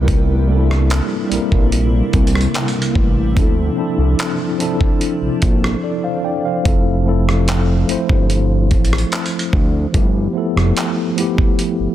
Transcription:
Already playing: analog synth bass C2, ambient pad C3 G3 A#3 E4, tine electric piano G3 A#3 C4 E4 F4 A#4 B4
0.08 kick, closed hi-hat
0.47 tine electric piano G3 A#3 C4 D4
0.52 tine electric piano A4
0.57 tine electric piano E4
0.71 cross-stick
0.90 clap, closed hi-hat
1.29 analog synth bass A#1, tine electric piano G3 A#3 C4 E4, closed hi-hat
1.34 tine electric piano A#4
1.52 analog synth bass A#1, kick
1.72 closed hi-hat
2.13 analog synth bass C2, kick, closed hi-hat
2.27 closed hi-hat
2.35 cross-stick
2.41 closed hi-hat
2.54 clap, closed hi-hat
2.68 closed hi-hat
2.82 closed hi-hat
2.95 analog synth bass A1, kick
3.35 analog synth bass D2, tine electric piano F3 C4 D4 E4, ambient pad F3 D4, kick, closed hi-hat
3.39 tine electric piano A4
3.76 tine electric piano F3 C4 D4 E4
3.80 tine electric piano A4
3.98 analog synth bass C2
4.19 clap, closed hi-hat
4.58 tine electric piano F3 C4 D4 E4, closed hi-hat
4.62 tine electric piano A4
4.81 kick
5.01 closed hi-hat
5.22 analog synth bass A#1
5.42 analog synth bass A#1, kick, closed hi-hat
5.64 cross-stick
5.84 tine electric piano A4 D5
6.04 tine electric piano C5 F5
6.24 tine electric piano D5 G5
6.45 tine electric piano C5 F5
6.63 analog synth bass F1, tine electric piano F3 A3 C4 E4, kick, closed hi-hat
6.68 tine electric piano A4
7.04 tine electric piano F3 A3 C4 E4
7.09 tine electric piano A4
7.29 cross-stick
7.48 clap, closed hi-hat
7.87 analog synth bass G1, tine electric piano F3 A3 C4 E4, closed hi-hat
7.91 tine electric piano C5
8.09 analog synth bass G1, kick
8.30 closed hi-hat
8.71 analog synth bass A1, kick, closed hi-hat
8.85 closed hi-hat
8.93 cross-stick
8.98 closed hi-hat
9.12 clap, closed hi-hat
9.26 closed hi-hat
9.39 closed hi-hat
9.53 analog synth bass D2, kick
9.92 analog synth bass G1, tine electric piano F3 A3 B3 E4, kick, closed hi-hat
9.97 tine electric piano G4
10.33 tine electric piano F3 A3 B3 E4
10.38 tine electric piano A4
10.56 analog synth bass F1, cross-stick
10.77 clap, closed hi-hat
11.15 tine electric piano F3 A3 B3 E4, closed hi-hat
11.20 tine electric piano G4
11.38 kick
11.59 closed hi-hat
11.79 analog synth bass G1

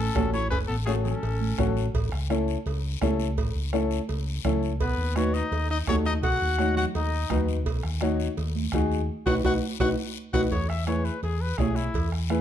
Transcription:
Already playing: clarinet C#4, trumpet A4
0.15 fingered electric bass A1, upright piano C#4 F#4 A4, bombo low, bombo rim, high conga, low timbale, short guiro
0.33 clarinet E4, trumpet C#5, short guiro
0.50 fingered electric bass F#1, clarinet C#4, trumpet B4, bombo low, cowbell, long guiro
0.68 fingered electric bass A1, clarinet B3, trumpet A4
0.85 clarinet A3, upright piano C#4 F#4 A4, trumpet G#4, bombo rim, high conga, short guiro
1.04 clarinet C#4, trumpet A4, low conga, short guiro
1.23 fingered electric bass A1, cowbell, long guiro
1.41 high conga
1.58 fingered electric bass A1, upright piano C#4 F#4 A4, bombo low, bombo rim, high conga, low conga, short guiro
1.77 short guiro
1.94 fingered electric bass A1, bombo low, cowbell, long guiro
2.12 fingered electric bass C#2, bombo rim
2.30 upright piano C#4 E4 A4, bombo rim, high conga, short guiro
2.48 short guiro
2.66 fingered electric bass C#2, cowbell, long guiro
3.01 fingered electric bass C#2, upright piano C#4 E4 A4, bombo low, bombo rim, high conga, low timbale, short guiro
3.20 short guiro
3.37 fingered electric bass A1, bombo low, cowbell, long guiro
3.55 fingered electric bass C#2
3.73 upright piano C#4 E4 A4, bombo rim, high conga, short guiro
3.91 short guiro
4.09 fingered electric bass C#2, cowbell, long guiro
4.45 fingered electric bass C#2, upright piano C#4 E4 A4, bombo low, bombo rim, high conga, low conga, short guiro
4.63 short guiro
4.80 fingered electric bass B1, clarinet B3, trumpet B4, bombo low, cowbell, long guiro
4.98 fingered electric bass D#2
5.16 upright piano D#4 F#4 B4, clarinet F#4, trumpet C#5, bombo rim, high conga, short guiro
5.34 clarinet D#4, trumpet D#5, short guiro
5.51 fingered electric bass D#2, cowbell, long guiro
5.70 clarinet D#4, trumpet D#5
5.87 fingered electric bass D#2, upright piano D#4 F#4 A4, clarinet F#4, trumpet C#5, bombo low, bombo rim, high conga, low timbale, short guiro
6.05 clarinet D#4, trumpet D#5, short guiro
6.23 fingered electric bass B1, clarinet F#4, trumpet F#5, bombo low, cowbell, long guiro
6.42 fingered electric bass D#2
6.58 upright piano D#4 F#4 C#5, bombo rim, high conga, short guiro
6.77 clarinet F#4, trumpet F#5, low conga, short guiro
6.95 fingered electric bass D#2, clarinet D#4, trumpet D#5, cowbell, long guiro
7.30 fingered electric bass D#2, upright piano D#4 F#4 B4, bombo low, bombo rim, high conga, low conga, short guiro
7.48 short guiro
7.66 fingered electric bass B1, bombo low, cowbell, long guiro
7.83 fingered electric bass D#2, bombo rim
8.01 upright piano D#4 F#4 C#5, bombo rim, high conga, short guiro
8.20 short guiro
8.37 fingered electric bass D#2, cowbell, long guiro
8.55 high conga
8.72 fingered electric bass D#2, upright piano D#4 F#4 G#4, bombo low, bombo rim, high conga, short guiro
8.92 short guiro
9.26 fingered electric bass B1, upright piano D#4 F#4 B4, clarinet F#4, trumpet F#5, bombo low, high conga, high timbale, long guiro
9.44 fingered electric bass B1, upright piano D#4 F#4 B4, clarinet F#4, trumpet F#5, bombo low, high conga, high timbale, long guiro
9.80 fingered electric bass B1, upright piano D#4 F#4 B4, clarinet F#4, trumpet F#5, bombo low, high conga, high timbale, long guiro
10.33 fingered electric bass B1, upright piano D#4 F#4 B4, clarinet F#4, trumpet F#5, bombo low, high conga, high timbale, long guiro
10.51 fingered electric bass E2, trumpet C#5, bombo low, cowbell, long guiro
10.69 trumpet E5, bombo rim
10.87 upright piano E4 G#4 B4, trumpet C#5, bombo rim, high conga, short guiro
11.05 trumpet B4, short guiro
11.23 fingered electric bass E2, trumpet G#4, cowbell, long guiro
11.41 trumpet B4
11.58 fingered electric bass B1, upright piano E4 G#4 C#5, trumpet G#4, bombo low, bombo rim, high conga, low timbale, short guiro
11.76 trumpet E4, short guiro
11.94 fingered electric bass E2, bombo low, cowbell, long guiro
12.12 bombo rim
12.30 upright piano E4 G#4 B4, bombo rim, high conga, short guiro

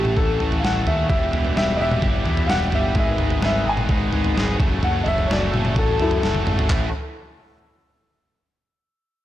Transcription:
Already playing: picked electric bass A1, overdriven electric guitar A2 E3 A3 C#4 A4, upright piano G4, transistor combo organ A4 F#5 C#6 E6
0.05 mid tom
0.17 picked electric bass A1, overdriven electric guitar E3 A3 C#4 A4, upright piano A4, kick, floor tom
0.39 picked electric bass A1, overdriven electric guitar A2 E3 A3 C#4 A4, floor tom
0.52 floor tom
0.60 overdriven electric guitar E3 A3, upright piano F5
0.64 picked electric bass A1, overdriven electric guitar C#4 A4, upright piano F#5, snare
0.86 picked electric bass D#2, overdriven electric guitar A3 C#4 A4, upright piano E5, floor tom
1.09 picked electric bass E1, overdriven electric guitar E2 B2 E3 G3 E4 G4, transistor combo organ G4 F#5 B5, upright piano E5, kick, floor tom
1.32 picked electric bass E1, overdriven electric guitar E3 G3 E4 G4, floor tom
1.45 floor tom
1.55 picked electric bass E1, overdriven electric guitar E2 B2 E3 G3 E4 G4, upright piano E5, snare
1.76 picked electric bass E1, overdriven electric guitar E2 B2 G3 E4 G4, upright piano D#5
1.81 overdriven electric guitar E3, upright piano E5
1.91 mid tom
2.01 picked electric bass G1, overdriven electric guitar E3 G3 E4 G4, kick, floor tom
2.24 overdriven electric guitar E2 B2 E3 G3 E4 G4, picked electric bass E2, floor tom
2.37 floor tom
2.46 picked electric bass E1, overdriven electric guitar E3 G3 E4 G4, upright piano F5 F#5, snare
2.70 picked electric bass G1, overdriven electric guitar E3 G3 E4 G4, floor tom
2.75 upright piano E5
2.95 picked electric bass G#1, overdriven electric guitar G#2 D#3 G#3 B3 D#4 G#4, transistor combo organ G#4 B4 D#6, kick, floor tom
2.99 upright piano E5
3.18 picked electric bass G#1, overdriven electric guitar G#3 B3 D#4 G#4, floor tom
3.30 floor tom
3.42 picked electric bass G#1, overdriven electric guitar G#2 D#3 G#3 B3 D#4 G#4, upright piano E5, snare
3.64 picked electric bass G#1, overdriven electric guitar G#2 D#3 G#3 B3 D#4 G#4, upright piano G5
3.69 upright piano G#5
3.77 mid tom
3.88 picked electric bass G#1, overdriven electric guitar G#3 B3 D#4 G#4, kick, floor tom
4.11 picked electric bass G#1, overdriven electric guitar G#2 D#3 G#3 B3 D#4 G#4, floor tom
4.24 floor tom
4.35 picked electric bass G#1, overdriven electric guitar G#3 B3 D#4 G#4, snare
4.59 picked electric bass F#1, overdriven electric guitar F#2 C#3 F#3 A3 C#4 A4, transistor combo organ F#4 E5 A5 C#6, kick, floor tom
4.83 picked electric bass F#1, overdriven electric guitar F#2 C#3 F#3 A3 C#4 A4, upright piano F#5, floor tom
5.03 picked electric bass F#1, overdriven electric guitar C#4 A4, upright piano D#5, floor tom
5.08 overdriven electric guitar F#3 A3, upright piano E5
5.18 floor tom
5.26 overdriven electric guitar F#2 C#3, upright piano C#5
5.31 picked electric bass F#1, overdriven electric guitar F#3 A3 C#4 A4, upright piano D5, snare
5.51 picked electric bass F#1, overdriven electric guitar F#2 C#3 F#3 A3 C#4 A4, mid tom
5.65 mid tom
5.75 picked electric bass A1, overdriven electric guitar F#3 A3 C#4 A4, upright piano A4, kick, floor tom
5.88 floor tom
5.99 picked electric bass F#2, overdriven electric guitar F#2 C#3 F#3 A3 C#4 A4, upright piano E4 A4, floor tom
6.11 floor tom
6.21 picked electric bass F#1, overdriven electric guitar F#3 A3 C#4 A4, snare
6.35 high tom
6.46 picked electric bass G#1, overdriven electric guitar F#3 A3 C#4 A4, mid tom
6.59 floor tom
6.69 picked electric bass A1, overdriven electric guitar A2 E3 A3 C#4 E4 A4, transistor combo organ A3 A4 C#5 F#5, kick, clap, floor tom

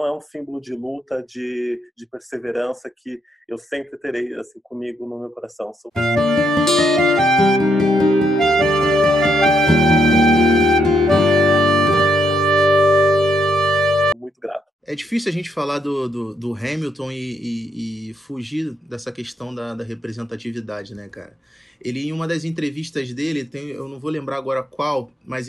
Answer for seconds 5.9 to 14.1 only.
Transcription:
5.96 steel-string acoustic guitar A#2, accordion F5
6.16 steel-string acoustic guitar D3, accordion D5
6.37 steel-string acoustic guitar D4
6.57 steel-string acoustic guitar D4
6.67 steel-string acoustic guitar F4
6.77 steel-string acoustic guitar D4, accordion D#5
6.97 steel-string acoustic guitar F4, accordion F5
7.18 steel-string acoustic guitar C3, accordion G5
7.38 steel-string acoustic guitar G3
7.60 steel-string acoustic guitar D#4
7.80 steel-string acoustic guitar G4
8.00 steel-string acoustic guitar D#4
8.21 steel-string acoustic guitar G4
8.40 steel-string acoustic guitar D2, accordion F5
8.60 steel-string acoustic guitar D3, accordion D5
8.83 steel-string acoustic guitar D4
9.04 steel-string acoustic guitar G4
9.21 steel-string acoustic guitar D4, accordion F5
9.42 steel-string acoustic guitar G4, accordion G5
9.67 steel-string acoustic guitar D#2 D#3 G3 A#3 F4
9.89 steel-string acoustic guitar D#3
10.13 steel-string acoustic guitar A#3
10.36 steel-string acoustic guitar F4
10.60 steel-string acoustic guitar A#3
10.85 steel-string acoustic guitar F4
11.09 steel-string acoustic guitar G2 D3, accordion D5
11.14 steel-string acoustic guitar A#3 D4 F4
11.87 steel-string acoustic guitar G4
11.93 steel-string acoustic guitar A#4
11.99 steel-string acoustic guitar D5

